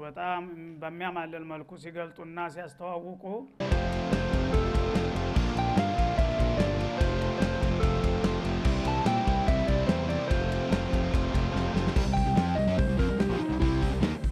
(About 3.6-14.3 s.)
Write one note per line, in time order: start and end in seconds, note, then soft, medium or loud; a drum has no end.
3.60 3.70 C4 medium
3.60 3.70 E4 medium
3.60 3.71 E4 medium
3.60 3.71 D5 medium
3.70 3.99 F1 loud
3.70 4.10 F2 medium
3.70 4.11 C3 loud
3.70 4.12 F3 loud
3.70 5.34 A3 medium
3.70 4.12 A3 loud
3.70 5.33 C4 medium
3.70 4.12 C4 medium
3.70 5.33 F4 medium
3.70 4.14 F4 loud
3.70 5.34 C5 medium
3.70 4.10 C5 loud
3.70 kick loud
3.70 ride loud
3.92 ride medium
4.11 4.25 F1 medium
4.11 4.31 F2 medium
4.11 4.32 C3 medium
4.11 4.33 F3 loud
4.11 4.33 A3 medium
4.11 4.34 C4 medium
4.11 4.35 F4 loud
4.11 4.54 C5 medium
4.11 snare loud
4.11 ride loud
4.24 snare soft
4.32 4.47 F1 medium
4.32 4.51 F2 medium
4.32 4.51 C3 medium
4.32 4.52 F3 medium
4.32 4.52 A3 medium
4.32 4.52 C4 medium
4.32 4.54 F4 medium
4.32 kick medium
4.32 ride medium
4.52 4.68 F1 medium
4.52 4.92 F2 medium
4.52 4.93 C3 loud
4.52 4.94 F3 loud
4.52 4.94 A3 loud
4.52 4.95 C4 loud
4.52 4.96 F4 loud
4.52 5.11 A4 medium
4.52 kick loud
4.52 ride loud
4.65 snare soft
4.72 4.88 F1 medium
4.72 4.92 F2 medium
4.72 4.93 C3 medium
4.72 4.96 F3 medium
4.72 kick medium
4.72 ride medium
4.93 5.08 F1 medium
4.93 5.13 F2 medium
4.93 5.13 C3 medium
4.93 5.14 F3 medium
4.93 5.14 A3 medium
4.93 5.15 C4 medium
4.93 5.16 F4 medium
4.93 snare loud
4.93 ride loud
5.14 5.29 F1 medium
5.14 5.34 F2 medium
5.14 5.33 C3 medium
5.14 5.34 F3 medium
5.14 5.34 A3 medium
5.14 5.35 C4 medium
5.14 5.36 F4 medium
5.14 ride medium
5.34 5.50 A#1 medium
5.34 5.75 A#2 medium
5.34 5.75 D3 medium
5.34 6.38 F3 medium
5.34 6.98 A#3 medium
5.34 5.75 A#3 medium
5.34 6.98 D4 medium
5.34 5.76 D4 loud
5.34 6.98 F4 medium
5.34 5.78 F4 loud
5.34 6.98 D5 medium
5.34 kick loud
5.34 crash loud
5.55 5.69 A#1 medium
5.55 5.79 G5 medium
5.55 ride medium
5.76 5.90 G2 medium
5.76 5.95 A#2 medium
5.76 5.97 D3 medium
5.76 5.97 A#3 medium
5.76 5.98 D4 loud
5.76 5.99 F4 medium
5.76 6.17 F5 loud
5.76 snare loud
5.76 ride loud
5.88 snare soft
5.97 6.11 A#1 medium
5.97 6.16 A#2 medium
5.97 6.17 D3 medium
5.97 6.18 A#3 medium
5.97 6.18 D4 medium
5.97 6.19 F4 medium
5.97 kick medium
5.97 ride medium
6.17 6.32 A#1 loud
6.17 6.57 A#2 medium
6.17 6.58 D3 loud
6.17 6.59 A#3 loud
6.17 6.59 D4 loud
6.17 6.59 F4 loud
6.17 6.56 E5 loud
6.17 kick loud
6.17 ride loud
6.29 snare soft
6.37 6.53 A#1 medium
6.37 6.57 A#2 medium
6.37 6.58 F3 medium
6.37 6.57 A#3 medium
6.37 kick medium
6.37 ride medium
6.57 6.85 G1 loud
6.57 6.77 A#2 medium
6.57 6.78 D3 medium
6.57 6.99 F3 medium
6.57 6.78 A#3 medium
6.57 6.78 D4 loud
6.57 6.79 F4 loud
6.57 6.98 D5 loud
6.57 snare loud
6.57 ride loud
6.78 6.98 A#2 medium
6.78 6.99 D3 loud
6.78 6.99 A#3 medium
6.78 6.99 D4 loud
6.78 6.99 F4 medium
6.78 ride medium
6.98 7.28 F1 medium
6.98 7.39 F2 medium
6.98 7.39 C3 medium
6.98 7.40 F3 medium
6.98 7.41 A3 loud
6.98 8.63 A3 medium
6.98 8.63 C4 medium
6.98 7.42 C4 medium
6.98 8.63 F4 medium
6.98 7.42 F4 loud
6.98 7.37 C5 loud
6.98 8.63 C5 medium
6.98 kick loud
6.98 ride loud
7.22 ride medium
7.38 7.54 F1 medium
7.38 7.60 F2 medium
7.38 7.61 C3 medium
7.38 7.62 F3 medium
7.38 7.62 A3 medium
7.38 7.82 C5 medium
7.38 snare loud
7.38 ride loud
7.43 7.63 C4 medium
7.43 7.63 F4 medium
7.53 snare soft
7.61 7.76 F1 medium
7.61 7.80 F2 medium
7.61 7.81 C3 medium
7.61 7.81 F3 medium
7.61 7.82 A3 medium
7.61 7.83 C4 medium
7.61 7.82 F4 medium
7.61 kick medium
7.61 ride medium
7.80 7.96 F1 loud
7.80 8.22 F2 loud
7.80 8.22 C3 loud
7.80 8.23 F3 loud
7.80 8.23 A3 loud
7.80 8.25 C4 loud
7.80 8.24 F4 loud
7.80 8.39 A4 medium
7.80 kick loud
7.80 ride loud
7.94 snare soft
8.01 8.17 F1 medium
8.01 8.21 F2 medium
8.01 8.22 C3 medium
8.01 8.21 F3 loud
8.01 kick medium
8.01 ride medium
8.23 8.37 F1 loud
8.23 8.42 F2 medium
8.23 8.43 C3 medium
8.23 8.44 F3 medium
8.23 8.44 A3 loud
8.23 8.45 C4 loud
8.23 8.45 F4 loud
8.23 snare loud
8.23 ride loud
8.43 8.58 F1 medium
8.43 8.63 F2 medium
8.43 8.62 C3 medium
8.43 8.64 F3 medium
8.43 8.64 A3 loud
8.43 8.65 C4 loud
8.43 8.65 F4 loud
8.43 ride medium
8.64 8.79 C2 loud
8.64 9.03 C3 medium
8.64 9.04 E3 loud
8.64 10.28 G3 medium
8.64 9.05 G3 loud
8.64 10.28 C4 medium
8.64 9.06 C4 loud
8.64 10.28 E4 medium
8.64 9.06 E4 loud
8.64 10.28 C5 medium
8.64 kick loud
8.64 crash loud
8.85 8.99 C2 medium
8.85 9.07 A5 loud
8.85 ride medium
9.04 9.19 A#2 medium
9.04 9.24 C3 medium
9.04 9.25 E3 medium
9.04 9.26 G3 medium
9.04 9.27 C4 loud
9.04 9.27 E4 loud
9.04 9.49 G5 loud
9.04 snare loud
9.04 ride loud
9.26 9.41 C2 medium
9.26 9.45 C3 medium
9.26 9.46 E3 medium
9.26 9.46 G3 medium
9.26 9.47 C4 medium
9.26 9.47 E4 medium
9.26 kick medium
9.26 ride medium
9.46 9.61 C2 medium
9.46 9.85 C3 loud
9.46 9.86 E3 loud
9.46 9.86 G3 loud
9.46 9.88 C4 loud
9.46 9.88 E4 loud
9.46 9.67 E5 loud
9.46 kick loud
9.46 ride loud
9.59 snare soft
9.66 9.82 C2 medium
9.66 9.86 C3 medium
9.66 9.87 G3 medium
9.66 9.90 C4 loud
9.66 9.86 D5 medium
9.66 kick medium
9.66 ride medium
9.86 10.15 E2 medium
9.86 10.06 C3 medium
9.86 10.07 E3 loud
9.86 10.08 G3 medium
9.86 10.09 C4 loud
9.86 10.08 E4 loud
9.86 10.09 C5 medium
9.86 snare loud
9.86 ride loud
10.07 10.28 C3 medium
10.07 10.28 E3 medium
10.07 10.28 G3 medium
10.07 10.30 C4 medium
10.07 10.29 E4 medium
10.07 10.30 D5 medium
10.07 ride medium
10.28 10.58 F1 loud
10.28 10.68 F2 medium
10.28 10.69 C3 medium
10.28 10.70 F3 loud
10.28 11.93 A3 medium
10.28 10.70 A3 loud
10.28 11.93 C4 medium
10.28 10.71 C4 loud
10.28 11.93 F4 medium
10.28 11.49 C5 medium
10.28 11.93 C5 medium
10.28 kick loud
10.28 ride loud
10.32 10.71 F4 loud
10.52 ride medium
10.69 10.85 F1 medium
10.69 10.89 F2 medium
10.69 10.89 C3 medium
10.69 10.90 F3 medium
10.69 10.91 A3 medium
10.69 10.91 C4 medium
10.69 10.91 F4 medium
10.69 snare loud
10.69 ride loud
10.84 snare soft
10.90 11.06 F1 medium
10.90 11.10 F2 medium
10.90 11.10 C3 medium
10.90 11.11 F3 medium
10.90 11.11 A3 medium
10.90 11.12 C4 medium
10.90 11.13 F4 medium
10.90 kick medium
10.90 ride medium
11.11 11.27 F1 medium
11.11 11.51 F2 loud
11.11 11.52 C3 loud
11.11 11.52 F3 loud
11.11 11.52 A3 loud
11.11 11.53 C4 loud
11.11 11.53 F4 loud
11.11 kick loud
11.11 ride loud
11.32 11.47 F1 medium
11.32 11.51 F2 medium
11.32 11.53 C3 medium
11.32 11.52 F3 medium
11.32 kick medium
11.32 ride medium
11.52 11.67 F1 medium
11.52 11.72 F2 medium
11.52 11.72 C3 loud
11.52 11.73 F3 medium
11.52 11.74 A3 medium
11.52 11.74 C4 loud
11.52 11.74 F4 loud
11.52 snare medium
11.73 11.88 F1 medium
11.73 11.93 F2 medium
11.73 11.93 C3 medium
11.73 11.94 F3 medium
11.73 11.94 A3 medium
11.73 11.94 C4 medium
11.73 11.94 F4 medium
11.73 snare medium
11.87 snare medium
11.94 12.05 C2 loud
11.94 12.04 C3 medium
11.94 14.31 G3 medium
11.94 12.04 G3 loud
11.94 14.31 C4 medium
11.94 14.31 E4 medium
11.94 14.31 C5 medium
11.94 kick loud
11.94 crash loud
12.05 12.25 C2 medium
12.05 12.22 C3 medium
12.05 12.22 G3 medium
12.13 12.55 G5 medium
12.13 kick medium
12.13 open hi-hat medium
12.26 12.35 C2 medium
12.26 12.35 C3 medium
12.26 12.35 G3 medium
12.35 12.55 F2 loud
12.35 12.56 F3 loud
12.35 12.56 C4 loud
12.35 12.56 F4 loud
12.35 snare loud
12.35 open hi-hat medium
12.48 snare soft
12.55 12.66 C2 medium
12.55 12.66 C3 medium
12.55 12.67 G3 medium
12.55 12.76 D#5 medium
12.55 open hi-hat medium
12.67 12.77 F#2 medium
12.67 12.77 F#3 medium
12.67 12.77 C#4 loud
12.78 12.88 C2 medium
12.78 12.85 C3 medium
12.78 12.86 G3 medium
12.78 12.98 C5 medium
12.78 kick loud
12.78 open hi-hat medium
12.86 12.98 C2 medium
12.86 12.97 C3 medium
12.86 12.98 G3 medium
12.97 13.08 F2 loud
12.97 13.07 F3 medium
12.97 13.08 C4 loud
12.97 13.19 A#4 medium
12.97 kick medium
12.97 open hi-hat medium
13.09 13.18 C2 medium
13.09 13.17 C3 medium
13.09 13.18 G3 medium
13.18 13.29 C2 medium
13.18 13.28 C3 medium
13.18 13.29 G3 medium
13.18 13.39 G4 medium
13.18 snare loud
13.18 open hi-hat medium
13.29 13.39 A#1 loud
13.29 13.39 A#2 medium
13.29 13.39 F3 loud
13.39 13.59 D#4 medium
13.39 muted overdriven electric guitar stroke medium
13.39 muted fingered electric bass stroke soft
13.39 muted distorted electric guitar stroke medium
13.39 open hi-hat medium
13.49 13.60 C2 medium
13.49 13.58 C3 medium
13.49 13.59 G3 medium
13.60 13.90 C2 medium
13.60 13.90 C3 medium
13.60 13.90 G3 medium
13.60 13.91 C4 loud
13.60 13.80 E4 loud
13.60 kick loud
13.60 open hi-hat medium
13.83 kick medium
13.83 open hi-hat medium
13.91 14.01 C2 medium
13.91 14.00 C3 medium
13.91 14.01 G3 medium
14.01 14.11 D#2 loud
14.01 14.10 D#3 loud
14.01 14.11 A#3 loud
14.01 snare loud
14.01 open hi-hat medium
14.11 muted overdriven electric guitar stroke medium
14.11 muted fingered electric bass stroke soft
14.15 muted distorted electric guitar stroke medium
14.24 kick medium
14.24 open hi-hat medium